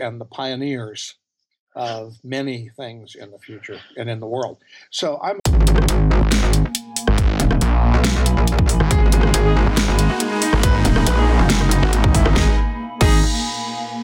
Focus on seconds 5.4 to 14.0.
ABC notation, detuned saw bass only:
X:1
M:4/4
L:1/16
Q:1/4=139
K:G#m
V:1 name="Detuned saw bass" clef=bass
z6 z G,,,2 z6 G,,,- | G,,,2 z2 A,,,3 z8 G,,, | z6 z G,,,2 z6 G,,,- | G,,,2 z2 A,,,3 z4 G,,,4 z |
z16 |]